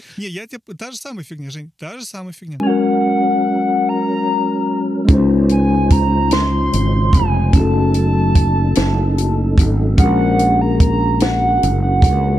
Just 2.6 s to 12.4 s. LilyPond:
<<
  \new Staff \with { instrumentName = "Soft synth lead" } { \time 6/8 \key ges \lydian \tempo 4. = 49 ges''4. bes''4 r8 | r8 aes''8 bes''8 c'''4 aes''8 | a''2~ a''8 r8 | fis''8. bes''16 bes''8 fis''8. fis''8. | }
  \new Staff \with { instrumentName = "Tine electric piano" } { \time 6/8 \key ges \lydian <aes des' ges' bes'>2. | <aes des' ees' fes' f' c''>2. | <a des' ees' ges' a'>2. | <aes cis' d' fis' bes'>2. | }
  \new Staff \with { instrumentName = "Tonewheel organ" } { \time 6/8 \key ges \lydian << { <ges bes'>2. | <des c''>2. | <ges a'>2. | <aes fis'>2. | } \\ { des'2. | ees'2.~ | ees'2. | bes2. | } >> }
  \new Staff \with { instrumentName = "Fretless electric bass" } { \clef bass \time 6/8 \key ges \lydian r2. | des,2 aes,,8 f,,8 | ges,,4. ges,,4 aes,,8 | bes,,2 fis,,8 cis,8 | }
  \new DrumStaff \with { instrumentName = "Drums" } \drummode { \time 6/8 r4. r4. | <hh bd>8 hh8 <hh bd>8 <hh sn>8 hh8 <hh bd>8 | <hh bd>8 hh8 <hh bd>8 <hh sn>8 hh8 <hh bd>8 | <hh bd>8 hh8 <hh bd>8 <hh sn>8 hh8 <hh bd>8 | }
>>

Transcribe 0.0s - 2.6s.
Не, я тебе... Та же самая фигня, Жень. Та же самая фигня.